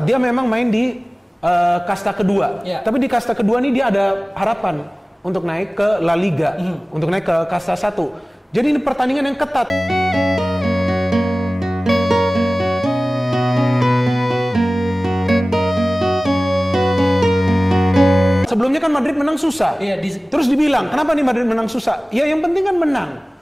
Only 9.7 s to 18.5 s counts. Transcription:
Already playing: cello F#2, soprano saxophone E5
9.88 nylon-string guitar F#4, soprano saxophone F#5
10.12 nylon-string guitar C#4, soprano saxophone E5
10.38 nylon-string guitar A#4, soprano saxophone D#5
10.61 nylon-string guitar A#3, soprano saxophone C#5
10.88 nylon-string guitar F#4
11.12 nylon-string guitar A#3, soprano saxophone C#5
11.62 nylon-string guitar F#4
11.86 nylon-string guitar A#3, soprano saxophone C#5
12.11 nylon-string guitar A#4
12.35 nylon-string guitar A#3
12.60 nylon-string guitar F#4
12.83 cello B2, nylon-string guitar C#4, soprano saxophone D#5
13.33 nylon-string guitar F#4
13.56 nylon-string guitar C#4
13.81 soprano saxophone B4, nylon-string guitar B4
14.06 nylon-string guitar B3
14.30 nylon-string guitar F#4
14.54 cello F#2, nylon-string guitar A#3, soprano saxophone A#4
15.04 nylon-string guitar F#4
15.28 nylon-string guitar A#3, soprano saxophone C#5
15.52 nylon-string guitar A#4, soprano saxophone D#5
15.77 nylon-string guitar A#3
16.01 nylon-string guitar F#4
16.25 cello F#2, nylon-string guitar C#4, soprano saxophone C#5
16.74 nylon-string guitar F#4, soprano saxophone B4
16.98 nylon-string guitar C#4
17.22 nylon-string guitar A#4, soprano saxophone A#4
17.48 nylon-string guitar A#3
17.71 nylon-string guitar F#4
17.93 nylon-string guitar C#4, soprano saxophone B4

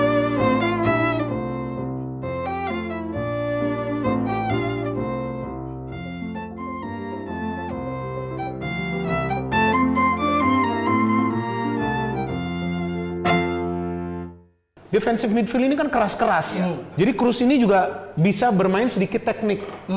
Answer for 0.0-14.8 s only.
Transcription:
Already playing: grand piano A#1 G3 A#3 D4, cello D4, violin D5
0.38 grand piano A1 A3 C4 F4, cello C4, violin C5
0.61 cello F4, violin F5
0.83 grand piano A#1 G3 D4 G4, cello E4, violin E5
1.19 cello D4, violin D5
1.30 grand piano C2 A3 C4 F4, cello C4, violin C5
1.77 grand piano C2 G3 C4 E4
2.23 grand piano F2, cello C4, violin C5
2.45 cello G4, violin G5
2.67 grand piano A3 C4 F4, cello F4, violin F5
2.90 cello E4, violin E5
3.13 grand piano A#1, cello D4, violin D5
3.59 grand piano G3 A#3 D4
4.04 grand piano A1 A3 C4 F4, cello C4, violin C5
4.27 cello G4, violin G5
4.50 grand piano A#1 G3 D4 G4, cello F4, violin F5
4.82 cello D4, violin D5
4.96 grand piano C2 A3 C4 F4, cello C4, violin C5
5.43 grand piano C2 G3 C4 E4
5.89 grand piano F2, cello F3, violin F5
6.05 grand piano C4
6.21 grand piano A3
6.35 cello A3, grand piano C4, violin A5
6.51 grand piano F4
6.58 cello C4, violin C6
6.67 grand piano C4
6.82 grand piano G2, cello A#3, violin A#5
6.98 grand piano G3
7.12 grand piano C4 E4
7.28 grand piano F2, cello A3, violin A5
7.42 grand piano A3
7.57 grand piano C4 F4
7.71 grand piano C2, cello C3, violin C5
7.87 grand piano C4
8.02 grand piano G3
8.17 grand piano C4
8.31 grand piano E4
8.38 cello G3, violin G5
8.47 grand piano C4
8.61 grand piano D2, cello F3, violin F5
8.77 grand piano G3
8.92 grand piano B3 G4
9.06 grand piano C2, cello E3, violin E5
9.22 grand piano G3
9.30 cello G3, violin G5
9.36 grand piano C4 G4
9.52 grand piano F2, cello A3, violin A5
9.67 grand piano C4
9.73 cello C4, violin C6
9.82 grand piano A3
9.95 grand piano C4, cello C4, violin C6
10.12 grand piano F4
10.19 cello D4, violin D6
10.28 grand piano C4
10.40 grand piano G2, cello C4, violin C6
10.57 grand piano G3
10.64 cello A#3, violin A#5
10.71 grand piano A#3 E4
10.86 grand piano A2, cello C4, violin C6
11.03 grand piano A3
11.09 cello C4, violin C6
11.18 grand piano A3 F4
11.33 grand piano A#2, cello A#3, violin A#5
11.48 grand piano G3
11.64 grand piano D4 A#4
11.79 grand piano C2, cello A3, violin A5
11.95 grand piano G3
12.12 cello G3, grand piano E4 A#4
12.16 violin G5
12.28 grand piano F2, cello F3, violin F5
12.45 grand piano F4
12.62 grand piano F3
12.78 grand piano F4
12.94 grand piano A4
13.10 grand piano F4
13.25 grand piano F2 F3 F4 A4 F5, cello F3, violin F5

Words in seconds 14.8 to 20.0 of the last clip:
defensive midfield ini kan keras-keras. Jadi Cruz ini juga bisa bermain sedikit teknik.